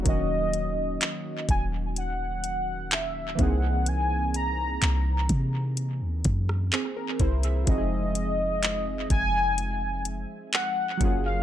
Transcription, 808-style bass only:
\new Staff \with { instrumentName = "808-style bass" } { \clef bass \time 4/4 \key f \phrygian \tempo 4 = 63 ees,,4 r8 ees,,2 c,8~ | c,4 c,8 c8. dis,16 ges,8 r8 c,8 | f,,4. f,,4~ f,,16 r8. ges,,8 | }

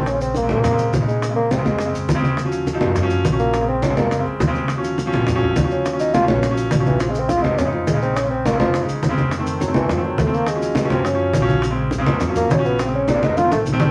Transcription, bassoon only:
\new Staff \with { instrumentName = "Bassoon" } { \time 4/4 \key bes \minor \tempo 4 = 207 des'8 c'8 bes8 bes4. r8 aes8~ | aes8 bes8 c'8 aes4 r4. | r2. r8 bes8~ | bes8 c'8 des'8 bes4 r4. |
r2. r8 des'8~ | des'8 ees'8 f'8 des'4 r4 e8 | \tuplet 3/2 { f8 aes8 c'8 } f'8 ees'8 des'8 f8 aes8 c'8 | des'8 c'8 bes8 f4 r4. |
r4 ges8 e8 f8 ges8 a8 bes8 | aes4. c'8 des'2 | r2 r8 bes8 des'8 ces'8 | c'8 des'8 d'8 ees'8 f'8 a8 r4 | }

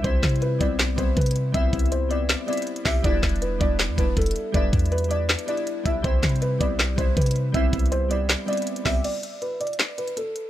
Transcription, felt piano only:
\new Staff \with { instrumentName = "Felt piano" } { \time 4/4 \key c \lydian \tempo 4 = 160 c''4 b'8 d''4 c''8 b'4 | e''4 c''8 d''4 d''4 e''8 | d''4 b'8 d''4 b'8 a'4 | d''4 b'8 d''4 d''4 e''8 |
c''4 b'8 d''4 c''8 b'4 | e''4 c''8 d''4 d''4 e''8 | d''4 b'8 d''4 b'8 a'4 | }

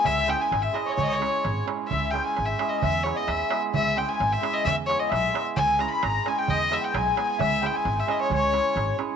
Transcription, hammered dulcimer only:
\new Staff \with { instrumentName = "Hammered dulcimer" } { \time 2/4 \tempo 4 = 131 r8 <gis cis' e' gis'>8 r8 <gis cis' e' gis'>8 | r8 <gis cis' e' gis'>8 r8 <gis cis' e' gis'>8 | r8 <gis cis' e' gis'>8 r8 <gis cis' e' gis'>8 | r8 <gis b e' gis'>8 r8 <gis b e' gis'>8 |
r8 <gis cis' e' gis'>8 r8 <gis cis' e' gis'>8 | r8 <gis b e' gis'>8 r8 <gis b e' gis'>8 | r8 <gis cis' e' gis'>8 r8 <gis cis' e' gis'>8 | r8 <gis b e' gis'>8 r8 <gis b e' gis'>8 |
r8 <gis cis' e' gis'>8 r8 <gis cis' e' gis'>8 | r8 <gis cis' e' gis'>8 r8 <gis cis' e' gis'>8 | }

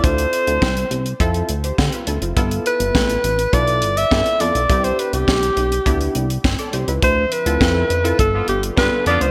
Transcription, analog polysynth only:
\new Staff \with { instrumentName = "Analog polysynth" } { \time 4/4 \key d \dorian \tempo 4 = 103 << { r2 r8. <g' c''>8 <f' b'>16 <e' a'>16 <c' f'>16~ | <c' f'>16 r2. r8. | r2. r16 <a' d''>16 <g' c''>16 <e' b'>16~ | <e' b'>16 r2. r8. | } \\ { <c' e' f' a'>4 r4 <c' e' f' a'>8 r4. | <b e' f' a'>4~ <b e' f' a'>16 r8. <b e' f' a'>8. r16 <b e' f' a'>16 r16 <b e' f' a'>16 r16 | <b d' e' g'>4~ <b d' e' g'>16 r8. <b d' e' g'>8. r4 r16 | r8. <c' e' f' a'>8. r16 <c' e' f' a'>16 r4 <b d' f' a'>8. r16 | } >> }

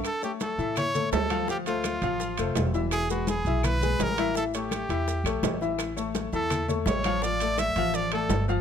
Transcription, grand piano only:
\new Staff \with { instrumentName = "Grand piano" } { \time 4/4 \key a \phrygian \tempo 4 = 167 r8 <a a' cis''>4 <e e' e''>4 <a a' cis''>4 <f f' f''>8 | <f f' f''>8 <a a' c''>4 <f f' f''>4 <a a' c''>4 <e e' e''>8~ | <e e' e''>8 <gis gis' b'>4 <e e' e''>4 <gis gis' b'>4 <e e' e''>8 | <e e' e''>8 <a a' cis''>4 <e e' e''>4 <a a' cis''>4 <e e' e''>8~ |
<e e' e''>8 <a a' cis''>4 <e e' e''>4 <a a' cis''>4 <f f' f''>8 | <f f' f''>8 <a a' d''>4 <f f' f''>4 <a a' d''>4 <f f' f''>8 | }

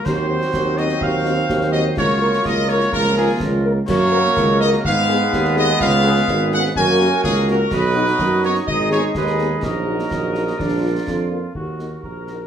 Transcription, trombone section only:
\new Staff \with { instrumentName = "Trombone section" } { \time 2/4 \key bes \minor \tempo 4 = 125 << { c'2~ | c'2 | bes2~ | bes2 |
\key ees \minor bes2 | ces'2~ | ces'2 | bes2 |
dis'2 | ees'4 ees'4 | ees'2 | d'4. r8 |
r2 | } \\ { ges2~ | ges2~ | ges2 | f2 |
ges2 | aes2~ | aes2 | ges2 |
fis2 | aes4 aes4 | ges2 | f4. r8 |
r2 | } >> }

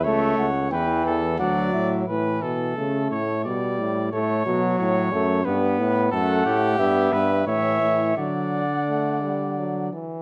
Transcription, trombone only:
\new Staff \with { instrumentName = "Trombone" } { \clef bass \time 3/4 \key a \dorian \tempo 4 = 88 a8 r8 e4 fis4 | e4 a4 g4 | a8 fis4 a8 b4 | \key d \major a4 b4 e4 |
fis8 r8 a8 g8 fis8 e8 | }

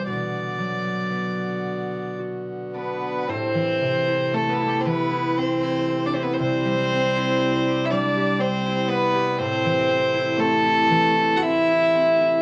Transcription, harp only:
\new Staff \with { instrumentName = "Harp" } { \time 3/4 \key a \dorian \tempo 4 = 58 b,8 fis8 b4 fis'8 d'8 | a,16 e16 c16 e'16 a16 e'16 e16 e'16 c'16 e'16 c'16 e'16 | c16 g16 c'16 e'8 g'16 g16 g'8 e'8 g'16 | a,16 e16 c'16 e'16 c'16 e'16 e16 e'16 c'16 e'16 c'16 e'16 | }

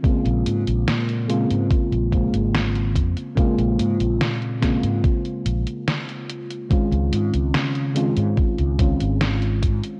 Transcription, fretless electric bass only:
\new Staff \with { instrumentName = "Fretless electric bass" } { \clef bass \time 4/4 \key bes \minor \tempo 4 = 72 r16 bes,,16 aes,16 bes,,16 bes,8. aes,16 r16 bes,,8 aes,,8. f,16 r16 | r16 bes,,16 aes,16 bes,,16 bes,8. aes,16 r8 bes,,16 r4 r16 | r16 des,16 aes,16 des,16 des8. aes,16 r16 des,8 aes,,8. aes,16 r16 | }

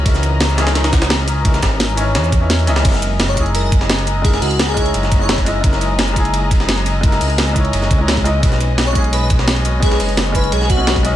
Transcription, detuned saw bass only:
\new Staff \with { instrumentName = "Detuned saw bass" } { \clef bass \time 4/4 \key fis \mixolydian \tempo 4 = 172 cis,1~ | cis,8 gis,,4. e,4. cis,8 | fis,,1~ | fis,,8 cis,4. fis,,4. fis,,8 |
fis,,1~ | fis,,8 cis,4. fis,,8 cis,4. | b,,1~ | b,,8 fis,,4. b,,4. b,,8 | }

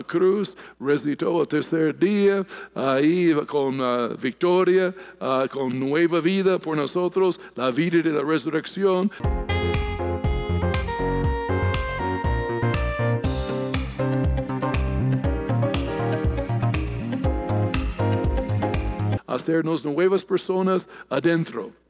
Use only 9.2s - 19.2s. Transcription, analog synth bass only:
\new Staff \with { instrumentName = "Analog synth bass" } { \clef bass \time 4/4 \key c \minor \tempo 4 = 120 f,,8 f,16 f,16 f,,16 f,,16 f,8 f,,8 f,16 f,16 f,,8 ges,,8~ | ges,,8 ges,16 ges,16 ges,,16 ges,,16 ges,8 bes,,8 bes,16 bes,16 bes,,8 bes,8 | c,8 c8 c,8 c8 c,8 c16 c16 c,8 c8 | bes,,8 bes,8 bes,,8 bes,8 bes,,8 bes,16 bes,16 bes,,8 bes,8 |
aes,,8 aes,8 aes,,8 aes,8 aes,,8 aes,16 aes,16 aes,,8 aes,8 | }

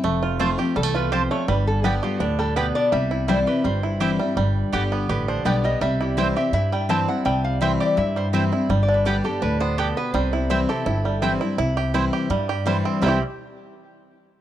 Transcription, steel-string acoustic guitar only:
\new Staff \with { instrumentName = "Steel-string acoustic guitar" } { \time 4/4 \key c \major \tempo 4 = 166 << { r4 <f a c' f'>8 <c' f'>8 r2 | r4 <d g b g'>8 <b g'>8 r2 | r4 <e g c' e'>8 <c' e'>8 r4 <e g c' e'>8 <c' e'>8 | r4 <d g b g'>4 r4 <d g b g'>8 <b g'>8 |
r4 <e g c' e'>8 <c' e'>8 r4 <e g c' e'>8 <c' e'>8 | r4 <e g c' e'>4 r4 <e g c' e'>8 <c' e'>8 | r4 <d g b g'>8 <b g'>8 r2 | r4 <e g c' e'>8 <c' e'>8 r4 <e g c' e'>8 <c' e'>8 |
r4 <e g c' e'>4 r4 <e g c' e'>4 | <c e g c' e'>8 r2. r8 | } \\ { f,2 e,4 f,4 | g,2 a,4 b,4 | c2 g,2 | g,2 d2 |
c2 g,2 | c2 g,2 | g,2 a,4 b,4 | c2 g,2 |
c2 g,2 | r1 | } >> }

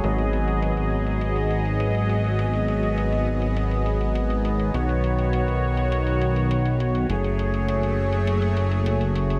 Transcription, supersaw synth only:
\new Staff \with { instrumentName = "Supersaw synth" } { \time 4/4 \key gis \phrygian \tempo 4 = 102 << { <fis gis' dis''>1~ | <fis gis' dis''>1 | <dis fis' cis''>1 | <fis gis' cis''>1 | } \\ { b1~ | b1~ | b1 | a1 | } >> }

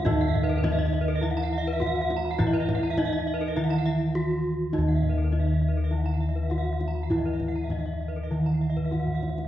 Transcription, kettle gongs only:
<<
  \new Staff \with { instrumentName = "Kettle gongs" } { \time 4/4 \tempo 4 = 103 << { r4 fes'8 r4. fes'8 r8 | r4 fes'8 r4. fes'8 r8 | r4 fes'8 r4. fes'8 r8 | r4 fes'8 r4. fes'8 r8 | } \\ { ees'2. r4 | fes'2. r4 | ees'2. r4 | fes'2. r4 | } >> }
  \new Staff \with { instrumentName = "Kettle gongs" } { \clef bass \time 4/4 << { ees4 r2. | r2 ees2~ | ees4 r2. | r2 ees2 | } \\ { ees,1~ | ees,2 r2 | ees,1~ | ees,2 r2 | } >> }
>>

